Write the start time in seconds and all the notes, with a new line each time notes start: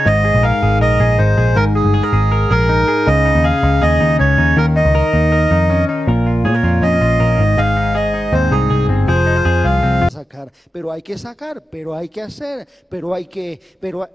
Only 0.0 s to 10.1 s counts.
Already playing: D#4
0.06 G#1 G#2 D#5
0.25 G#4
0.35 A#1
0.43 A#4 F5
0.62 G#1 G#4
0.81 A#1 A#4 D#5
1.00 A#1 G#4
1.18 G#1 D#4 C5
1.37 A#1 G#4
1.56 G#1 G#2 A#4
1.75 G#4
1.84 G1
1.94 G#4
2.03 A#4
2.13 G#1 G#4
2.32 A#4
2.51 A#1 G#4 A#4
2.69 D#4
2.88 G#4
3.06 C#2 C#3 D#5
3.25 D#4
3.35 D#2
3.44 G#4 F5
3.63 C#2 D#4
3.82 D#2 G#4 D#5
4.00 D#2 D#4
4.19 C#2 C#4 C#5
4.38 D#2 D#4
4.57 D#2 D#3 A#4
4.76 D#4 D#5
4.85 C#2
4.95 A#4
5.13 D#2 D#4
5.32 A#4
5.51 F2 D#4
5.70 C#4
5.89 D#4
6.07 A#1 A#2 A#4
6.26 F4
6.45 A#2 G#4 C#5
6.55 A#4
6.63 F2 F4
6.82 F2 C#4 D#5
7.01 A#1 F4
7.20 A#1 A#4
7.39 G#1 G#2
7.57 G#1 G#2 G#4 F5
7.77 D#4
7.95 G#4 D#5
8.14 D#4
8.33 D#2 C4 C5
8.51 C2 D#4 G#4
8.70 C2 G#4
8.89 G1 C4
9.07 F1 F3 G#4 C5
9.26 D#4
9.36 F4
9.45 F2 G#4
9.64 C2 F4 F5
9.83 C2 C4
10.02 F1 F4